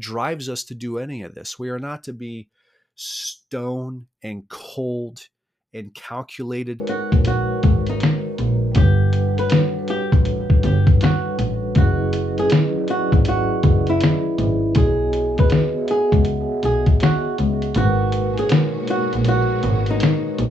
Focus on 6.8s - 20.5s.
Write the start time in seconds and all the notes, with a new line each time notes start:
Already playing: G#3 D#4 F#4 B4
6.80 A#4 C#5
6.87 F#4, closed hi-hat
7.12 A#1, kick, closed hi-hat
7.25 F#4, closed hi-hat
7.63 G#1, kick, closed hi-hat
7.87 D#4, closed hi-hat
8.00 finger snap, snare, closed hi-hat
8.38 A#1, closed hi-hat
8.72 G3 D4 A4 F#5, closed hi-hat
8.76 G1 G4 B4, kick
9.13 closed hi-hat
9.34 G3 D4 F#4 A4
9.38 B4 C#5, closed hi-hat
9.50 finger snap, snare, closed hi-hat
9.73 G3 D4 F#4
9.77 A4 B4
9.88 G4, closed hi-hat
10.12 A1, kick, closed hi-hat
10.25 closed hi-hat
10.50 kick
10.63 G1 G4, closed hi-hat
10.87 kick, closed hi-hat
11.01 F#4, finger snap, snare, closed hi-hat
11.39 A1, closed hi-hat
11.75 F#1 F#3 C#4 E4 F#4 G#4, kick, closed hi-hat
11.80 B4 D#5
12.13 closed hi-hat
12.37 F#3 C#4 E4 G#4, closed hi-hat
12.42 B4 D#5
12.50 finger snap, snare, closed hi-hat
12.73 F#3 C#4 E4 G#4
12.78 B4 D5
12.85 D#5, closed hi-hat
12.90 F#4
13.12 G#1, kick, closed hi-hat
13.25 F#4, closed hi-hat
13.63 F#1, kick, closed hi-hat
13.87 E4, closed hi-hat
14.01 finger snap, snare, closed hi-hat
14.38 G#1, closed hi-hat
14.74 B1 B3 F#4 G#4, kick, closed hi-hat
14.79 C#5 D#5
15.13 closed hi-hat
15.33 B3 F#4 G#4
15.37 B4 C#5 D#5, kick, closed hi-hat
15.50 finger snap, snare, closed hi-hat
15.74 B3 F#4 G#4 C#5
15.80 E5
15.86 F#5, closed hi-hat
15.91 G#4
16.12 C#2, kick, closed hi-hat
16.25 closed hi-hat
16.63 B1 G#4, closed hi-hat
16.86 kick, closed hi-hat
17.00 F#4, finger snap, snare, closed hi-hat
17.38 C#2, closed hi-hat
17.62 closed hi-hat
17.74 G#1 A#2 B2 G#3 D#4 F#4, closed hi-hat
17.79 A#4 B4
18.12 closed hi-hat
18.33 G#3 D#4 F#4
18.38 G#4 A#4 C#5, closed hi-hat
18.49 finger snap, snare, closed hi-hat
18.74 G#3 D#4 F#4 A#4
18.79 C#5
18.88 F#4, closed hi-hat
19.13 A#1, closed hi-hat
19.25 F#4, closed hi-hat
19.63 G#1, closed hi-hat
19.86 closed hi-hat
19.90 D#4
20.00 finger snap, snare, closed hi-hat
20.39 A#1, closed hi-hat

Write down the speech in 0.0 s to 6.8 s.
drives us to do any of this. We are not to be stone and cold and calculated